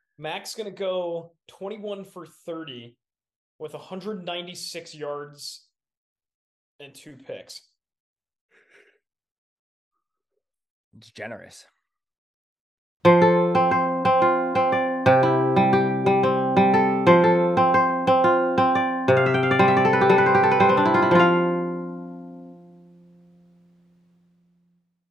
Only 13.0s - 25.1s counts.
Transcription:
<<
  \new Staff \with { instrumentName = "Kora" } { \time 12/8 \key f \major \tempo 4. = 119 << { r1. | r1. | r1. | r16 f''16 e''16 g''16 f''16 d''16 c''16 e''16 d''16 a'16 b'16 g'16 a'16 b'16 c''16 g'16 a'16 b'16 c''16 c'16 d'16 e'16 f'16 e'16~ |
e'16 r1 r4. r16 | r1. | } \\ { c''8 a'4. c''4. f'4. d''4 | g'8 e'4. g'4. c'4. a'4 | c''8 a'4. c''4. f'4. d''4~ | d''8 r1 r4. |
<f f' f''>1.~ | <f f' f''>1. | } >> }
  \new Staff \with { instrumentName = "Kora" } { \clef bass \time 12/8 \key f \major f4 r8 c'4 r8 c'4 r8 c'4 r8 | c4 r8 g4 r8 g4 r8 g4 r8 | f4 r8 c'4 r8 c'4 r8 c'4 r8 | c4 r8 g4 r8 g4 r8 g4 r8 |
r1. | r1. | }
>>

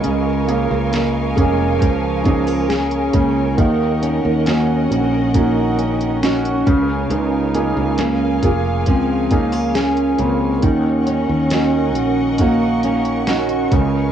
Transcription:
<<
  \new Staff \with { instrumentName = "String section" } { \time 4/4 \key ees \dorian \tempo 4 = 68 << { <bes' des'''>1~ | <bes' des'''>1~ | <bes' des'''>1 | <bes' des'''>1 | } \\ { <f'' aes''>1 | <ees'' ges''>2.~ <ees'' ges''>8 <f'' aes''>8~ | <f'' aes''>1 | <ees'' ges''>2.~ <ees'' ges''>8 <f'' aes''>8 | } >> }
  \new Staff \with { instrumentName = "Grand piano" } { \time 4/4 \key ees \dorian des8 <bes des' aes'>4 <bes des' aes'>4 <bes des' aes'>4 des8 | ees4 <des' ees' ges'>4 <des' ees' ges'>4 <des' ees' ges'>8 des8~ | des8 <bes des' aes'>4 <bes f' aes'>4 <bes des' aes'>4 des8 | ees4 <des' ees' ges'>4 <des' ees' ges'>4 <des' ees' ges'>8 des8 | }
  \new Staff \with { instrumentName = "Steel-string acoustic guitar" } { \time 4/4 \key ees \dorian des8 f'8 bes8 aes'8 f8 ees'16 f'16 aes'8 bes8 | ees8 des'8 bes8 ges'8 bes8 des'8 ges'8 des8 | des8 f'8 bes8 aes'8 f8 ees'16 f'16 aes'8 bes8 | ees8 des'8 bes8 ges'8 bes8 des'8 ges'8 des8 | }
  \new Staff \with { instrumentName = "Bass clarinet" } { \time 4/4 \key ees \dorian aes8 bes8 aes4 f4 des'4 | bes8 r8 des'4 ees'4 des'4 | ees'4 des'8 r8 c'8 bes8 des'8 c'8 | des'2 bes4 r8 aes8 | }
  \new Staff \with { instrumentName = "Fretless electric bass" } { \clef bass \time 4/4 \key ees \dorian des,8. des,8. f,,8 des,4. des,8 | ees,8. ees,8. bes,,2 des,8 | des,8. des,8. f,,8 des,4. des,8 | ees,8. ees,8. bes,,2 des,8 | }
  \new DrumStaff \with { instrumentName = "Drums" } \drummode { \time 4/4 hh8 hh8 <hh sn>8 <hh bd>8 <hh bd>8 <hh bd>16 hh16 <hh sn>16 hh16 <hh bd>8 | <hh bd>8 hh8 <hh sn>8 hh8 <hh bd>8 hh16 hh16 <hh sn>16 hh16 <hh bd>8 | hh8 hh8 <hh sn>8 <hh bd>8 <hh bd>8 <hh bd>16 hh16 <hh sn>16 hh16 hh8 | <hh bd>8 hh8 <hh sn>8 hh8 <hh bd>8 hh16 hh16 <hh sn>16 hh16 <hh bd>8 | }
>>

